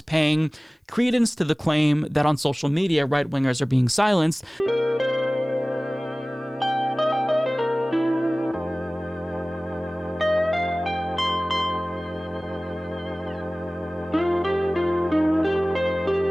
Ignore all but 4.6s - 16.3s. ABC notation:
X:1
M:12/8
L:1/16
Q:3/8=61
K:F
V:1 name="Electric slide guitar"
B2 c8 z2 g2 _e g e c B2 =E4 | z8 z2 _e2 f2 g2 c'2 c'6- | c'6 z4 F2 G2 F2 _E2 G2 c2 G2 |]
V:2 name="Tonewheel organ"
[C,B,DEG]24 | [F,,A,C_EG]24 | [F,,A,C_EG]24 |]